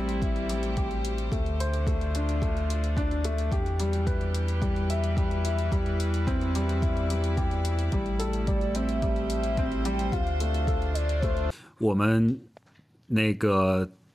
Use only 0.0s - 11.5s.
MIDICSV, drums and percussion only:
0, 0, Header, 1, 2, 480
1, 0, Start_track
1, 0, Key_signature, 0, "minor"
1, 0, Tempo, 550459
1, 1151, Time_signature, 4, 2, 24, 8
1, 10032, End_track
2, 0, Start_track
2, 0, Title_t, "Drums"
2, 76, Note_on_c, 9, 42, 29
2, 164, Note_off_c, 9, 42, 0
2, 189, Note_on_c, 9, 36, 96
2, 195, Note_on_c, 9, 42, 37
2, 276, Note_off_c, 9, 36, 0
2, 282, Note_off_c, 9, 42, 0
2, 313, Note_on_c, 9, 42, 18
2, 400, Note_off_c, 9, 42, 0
2, 431, Note_on_c, 9, 42, 67
2, 518, Note_off_c, 9, 42, 0
2, 548, Note_on_c, 9, 42, 27
2, 636, Note_off_c, 9, 42, 0
2, 670, Note_on_c, 9, 36, 86
2, 670, Note_on_c, 9, 42, 38
2, 757, Note_off_c, 9, 42, 0
2, 758, Note_off_c, 9, 36, 0
2, 792, Note_on_c, 9, 42, 18
2, 880, Note_off_c, 9, 42, 0
2, 912, Note_on_c, 9, 42, 65
2, 999, Note_off_c, 9, 42, 0
2, 1032, Note_on_c, 9, 42, 29
2, 1119, Note_off_c, 9, 42, 0
2, 1148, Note_on_c, 9, 36, 97
2, 1156, Note_on_c, 9, 42, 39
2, 1235, Note_off_c, 9, 36, 0
2, 1243, Note_off_c, 9, 42, 0
2, 1276, Note_on_c, 9, 42, 19
2, 1363, Note_off_c, 9, 42, 0
2, 1398, Note_on_c, 9, 42, 70
2, 1485, Note_off_c, 9, 42, 0
2, 1513, Note_on_c, 9, 42, 29
2, 1600, Note_off_c, 9, 42, 0
2, 1627, Note_on_c, 9, 36, 92
2, 1635, Note_on_c, 9, 42, 39
2, 1714, Note_off_c, 9, 36, 0
2, 1722, Note_off_c, 9, 42, 0
2, 1756, Note_on_c, 9, 42, 20
2, 1843, Note_off_c, 9, 42, 0
2, 1873, Note_on_c, 9, 42, 62
2, 1960, Note_off_c, 9, 42, 0
2, 1995, Note_on_c, 9, 42, 30
2, 2082, Note_off_c, 9, 42, 0
2, 2108, Note_on_c, 9, 36, 98
2, 2116, Note_on_c, 9, 42, 38
2, 2195, Note_off_c, 9, 36, 0
2, 2203, Note_off_c, 9, 42, 0
2, 2238, Note_on_c, 9, 42, 20
2, 2326, Note_off_c, 9, 42, 0
2, 2356, Note_on_c, 9, 42, 71
2, 2444, Note_off_c, 9, 42, 0
2, 2474, Note_on_c, 9, 42, 29
2, 2561, Note_off_c, 9, 42, 0
2, 2586, Note_on_c, 9, 36, 94
2, 2595, Note_on_c, 9, 42, 41
2, 2673, Note_off_c, 9, 36, 0
2, 2682, Note_off_c, 9, 42, 0
2, 2715, Note_on_c, 9, 42, 20
2, 2802, Note_off_c, 9, 42, 0
2, 2829, Note_on_c, 9, 42, 69
2, 2917, Note_off_c, 9, 42, 0
2, 2951, Note_on_c, 9, 42, 31
2, 3038, Note_off_c, 9, 42, 0
2, 3066, Note_on_c, 9, 36, 99
2, 3072, Note_on_c, 9, 42, 38
2, 3153, Note_off_c, 9, 36, 0
2, 3160, Note_off_c, 9, 42, 0
2, 3193, Note_on_c, 9, 42, 20
2, 3280, Note_off_c, 9, 42, 0
2, 3310, Note_on_c, 9, 42, 72
2, 3397, Note_off_c, 9, 42, 0
2, 3428, Note_on_c, 9, 42, 31
2, 3516, Note_off_c, 9, 42, 0
2, 3546, Note_on_c, 9, 36, 96
2, 3550, Note_on_c, 9, 42, 44
2, 3633, Note_off_c, 9, 36, 0
2, 3637, Note_off_c, 9, 42, 0
2, 3671, Note_on_c, 9, 42, 18
2, 3758, Note_off_c, 9, 42, 0
2, 3789, Note_on_c, 9, 42, 66
2, 3876, Note_off_c, 9, 42, 0
2, 3910, Note_on_c, 9, 42, 31
2, 3997, Note_off_c, 9, 42, 0
2, 4025, Note_on_c, 9, 36, 108
2, 4032, Note_on_c, 9, 42, 41
2, 4113, Note_off_c, 9, 36, 0
2, 4119, Note_off_c, 9, 42, 0
2, 4154, Note_on_c, 9, 42, 20
2, 4241, Note_off_c, 9, 42, 0
2, 4271, Note_on_c, 9, 42, 71
2, 4359, Note_off_c, 9, 42, 0
2, 4392, Note_on_c, 9, 42, 30
2, 4479, Note_off_c, 9, 42, 0
2, 4506, Note_on_c, 9, 36, 92
2, 4514, Note_on_c, 9, 42, 41
2, 4593, Note_off_c, 9, 36, 0
2, 4601, Note_off_c, 9, 42, 0
2, 4632, Note_on_c, 9, 42, 20
2, 4719, Note_off_c, 9, 42, 0
2, 4750, Note_on_c, 9, 42, 75
2, 4838, Note_off_c, 9, 42, 0
2, 4870, Note_on_c, 9, 42, 30
2, 4958, Note_off_c, 9, 42, 0
2, 4986, Note_on_c, 9, 36, 98
2, 4992, Note_on_c, 9, 42, 41
2, 5073, Note_off_c, 9, 36, 0
2, 5079, Note_off_c, 9, 42, 0
2, 5110, Note_on_c, 9, 42, 18
2, 5198, Note_off_c, 9, 42, 0
2, 5231, Note_on_c, 9, 42, 68
2, 5319, Note_off_c, 9, 42, 0
2, 5353, Note_on_c, 9, 42, 31
2, 5440, Note_off_c, 9, 42, 0
2, 5467, Note_on_c, 9, 36, 99
2, 5473, Note_on_c, 9, 42, 41
2, 5554, Note_off_c, 9, 36, 0
2, 5560, Note_off_c, 9, 42, 0
2, 5593, Note_on_c, 9, 42, 20
2, 5680, Note_off_c, 9, 42, 0
2, 5713, Note_on_c, 9, 42, 67
2, 5800, Note_off_c, 9, 42, 0
2, 5836, Note_on_c, 9, 42, 30
2, 5924, Note_off_c, 9, 42, 0
2, 5949, Note_on_c, 9, 36, 106
2, 5955, Note_on_c, 9, 42, 41
2, 6036, Note_off_c, 9, 36, 0
2, 6042, Note_off_c, 9, 42, 0
2, 6076, Note_on_c, 9, 42, 19
2, 6163, Note_off_c, 9, 42, 0
2, 6193, Note_on_c, 9, 42, 70
2, 6280, Note_off_c, 9, 42, 0
2, 6311, Note_on_c, 9, 42, 32
2, 6398, Note_off_c, 9, 42, 0
2, 6428, Note_on_c, 9, 36, 95
2, 6431, Note_on_c, 9, 42, 39
2, 6515, Note_off_c, 9, 36, 0
2, 6518, Note_off_c, 9, 42, 0
2, 6551, Note_on_c, 9, 42, 21
2, 6638, Note_off_c, 9, 42, 0
2, 6669, Note_on_c, 9, 42, 74
2, 6757, Note_off_c, 9, 42, 0
2, 6790, Note_on_c, 9, 42, 30
2, 6877, Note_off_c, 9, 42, 0
2, 6907, Note_on_c, 9, 42, 38
2, 6908, Note_on_c, 9, 36, 94
2, 6994, Note_off_c, 9, 42, 0
2, 6995, Note_off_c, 9, 36, 0
2, 7027, Note_on_c, 9, 42, 19
2, 7114, Note_off_c, 9, 42, 0
2, 7147, Note_on_c, 9, 42, 65
2, 7234, Note_off_c, 9, 42, 0
2, 7267, Note_on_c, 9, 42, 29
2, 7354, Note_off_c, 9, 42, 0
2, 7388, Note_on_c, 9, 36, 95
2, 7388, Note_on_c, 9, 42, 40
2, 7475, Note_off_c, 9, 36, 0
2, 7475, Note_off_c, 9, 42, 0
2, 7510, Note_on_c, 9, 42, 19
2, 7597, Note_off_c, 9, 42, 0
2, 7628, Note_on_c, 9, 42, 67
2, 7715, Note_off_c, 9, 42, 0
2, 7749, Note_on_c, 9, 42, 30
2, 7837, Note_off_c, 9, 42, 0
2, 7868, Note_on_c, 9, 36, 98
2, 7868, Note_on_c, 9, 42, 39
2, 7955, Note_off_c, 9, 36, 0
2, 7955, Note_off_c, 9, 42, 0
2, 7989, Note_on_c, 9, 42, 19
2, 8076, Note_off_c, 9, 42, 0
2, 8108, Note_on_c, 9, 42, 70
2, 8195, Note_off_c, 9, 42, 0
2, 8227, Note_on_c, 9, 42, 29
2, 8315, Note_off_c, 9, 42, 0
2, 8348, Note_on_c, 9, 36, 97
2, 8349, Note_on_c, 9, 42, 41
2, 8435, Note_off_c, 9, 36, 0
2, 8436, Note_off_c, 9, 42, 0
2, 8473, Note_on_c, 9, 42, 19
2, 8560, Note_off_c, 9, 42, 0
2, 8591, Note_on_c, 9, 42, 70
2, 8678, Note_off_c, 9, 42, 0
2, 8712, Note_on_c, 9, 42, 29
2, 8800, Note_off_c, 9, 42, 0
2, 8827, Note_on_c, 9, 36, 93
2, 8834, Note_on_c, 9, 42, 40
2, 8914, Note_off_c, 9, 36, 0
2, 8921, Note_off_c, 9, 42, 0
2, 8953, Note_on_c, 9, 42, 18
2, 9040, Note_off_c, 9, 42, 0
2, 9072, Note_on_c, 9, 42, 65
2, 9159, Note_off_c, 9, 42, 0
2, 9195, Note_on_c, 9, 42, 29
2, 9282, Note_off_c, 9, 42, 0
2, 9306, Note_on_c, 9, 36, 84
2, 9313, Note_on_c, 9, 42, 39
2, 9393, Note_off_c, 9, 36, 0
2, 9400, Note_off_c, 9, 42, 0
2, 9434, Note_on_c, 9, 42, 18
2, 9522, Note_off_c, 9, 42, 0
2, 9552, Note_on_c, 9, 42, 64
2, 9639, Note_off_c, 9, 42, 0
2, 9673, Note_on_c, 9, 42, 29
2, 9760, Note_off_c, 9, 42, 0
2, 9788, Note_on_c, 9, 36, 105
2, 9794, Note_on_c, 9, 42, 40
2, 9875, Note_off_c, 9, 36, 0
2, 9881, Note_off_c, 9, 42, 0
2, 9912, Note_on_c, 9, 42, 19
2, 9999, Note_off_c, 9, 42, 0
2, 10032, End_track
0, 0, End_of_file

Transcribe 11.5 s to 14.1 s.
我们那个